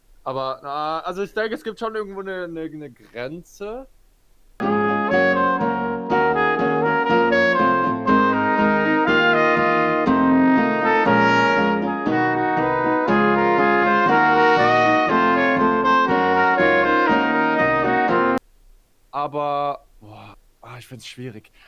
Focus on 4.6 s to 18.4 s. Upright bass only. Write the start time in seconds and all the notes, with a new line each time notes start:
4.63 G#1
5.11 F#1
5.61 C#2
6.10 D#2
6.59 D#2
7.09 F2
7.59 C2
7.87 A1
8.10 G#2
8.59 D#2
9.07 D#2
9.57 E2
10.07 F2
10.57 C2
11.06 A#1
11.57 F2
12.06 B1
12.57 C2
13.08 C#2
13.58 D2
14.06 D#2
14.57 A#1
15.07 F2
15.56 C#2
16.08 F#2
16.59 C#2
17.09 D#2
17.60 C2
18.10 F2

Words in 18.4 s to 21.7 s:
Aber, boah, ah, ich finde es schwierig.